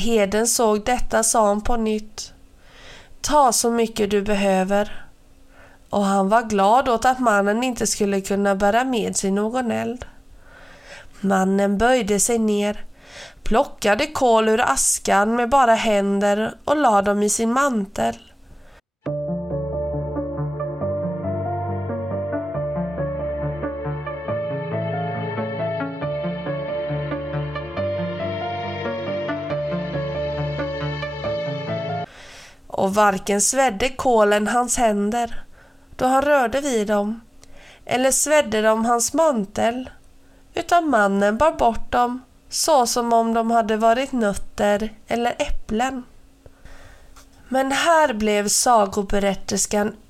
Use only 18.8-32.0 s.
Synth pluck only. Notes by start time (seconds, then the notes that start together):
19.06 D3
19.28 F3
19.50 D3
19.93 D3
20.16 D4
20.37 D3
20.60 D5
20.81 G2
21.02 F3
21.24 G2
21.67 G2
21.89 A#3
22.11 G2
22.32 D4
22.54 D3
22.76 F3
22.98 D3
23.42 D3
23.63 D4
23.85 D3
24.06 D5
24.28 A2
24.50 C#3
24.72 A2
25.14 A2
25.37 A3
25.59 A2
25.80 C#4
26.01 D3
26.24 F3
26.46 D3
26.89 D3
27.11 D4
27.33 D3
27.55 D5
27.76 G2
27.98 F3
28.19 G2
28.63 G2
28.85 A#3
29.07 G2
29.28 D4
29.50 D3
29.71 F3
29.94 D3
30.38 D3
30.59 D4
30.81 D3
31.02 D5
31.24 A2
31.46 C#3
31.67 A2